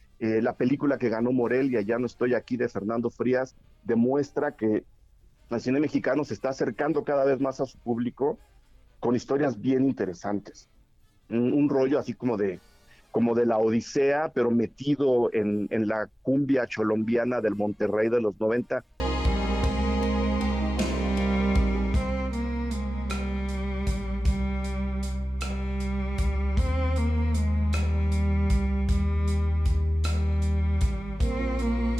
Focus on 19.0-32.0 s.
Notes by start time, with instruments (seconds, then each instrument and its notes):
Already playing: sub bass C2, cello F3, grand piano C4 G#4 A#4 C5, violin section G#4, string section A#4 D#5 A#5 C6
19.06 grand piano D#4
19.25 sub bass A#1, cello G3, grand piano C4, kick, ride
19.44 grand piano G#3
19.63 sub bass C2, cello G#3, grand piano C4, kick, ride
19.82 grand piano A#4
20.01 grand piano C4, ride
20.20 grand piano C5
20.40 sub bass C2, grand piano C4, violin section G4, ride
20.60 grand piano D#4
20.78 cello G3, grand piano C4, violin section F4, snare, ride
21.17 grand piano C4, ride
21.37 grand piano A#4
21.55 sub bass A#1, grand piano C4, violin section D#4, kick, ride
21.75 grand piano G#4
21.94 sub bass C2, cello C4, kick, closed hi-hat
22.32 cello A#3, closed hi-hat
22.71 cello G#3, closed hi-hat
23.09 cello G3, cross-stick, closed hi-hat
23.49 closed hi-hat
23.87 sub bass A#1, kick, closed hi-hat
24.24 sub bass C2, cello G3, kick, closed hi-hat
24.64 closed hi-hat
25.03 closed hi-hat
25.41 cello G3, cross-stick, closed hi-hat
25.80 closed hi-hat
26.18 sub bass C#2, kick, closed hi-hat
26.57 sub bass D#2, cello C4, kick, closed hi-hat
26.96 cello A#3, closed hi-hat
27.34 cello G#3, closed hi-hat
27.73 cello G3, cross-stick, closed hi-hat
28.12 closed hi-hat
28.50 sub bass C#2, kick, closed hi-hat
28.89 sub bass D#2, cello G3, kick, closed hi-hat
29.28 closed hi-hat
29.65 kick, closed hi-hat
30.04 cello G3, cross-stick, closed hi-hat
30.42 closed hi-hat
30.81 sub bass G#1, kick, closed hi-hat
31.20 sub bass A#1, grand piano A#3, cello C4, string section A#4 F5 C#6, kick, closed hi-hat
31.39 grand piano F4
31.58 grand piano A#3, closed hi-hat
31.62 cello A#3
31.77 grand piano F4
31.96 grand piano A#3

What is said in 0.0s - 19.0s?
Eh, la película que ganó Morelia, Ya no estoy aquí, de Fernando Frías, demuestra que el cine mexicano se está acercando cada vez más a su público con historias bien interesantes. Un rollo así como de, como de la Odisea, pero metido en, la cumbia cholombiana del Monterrey de los 90,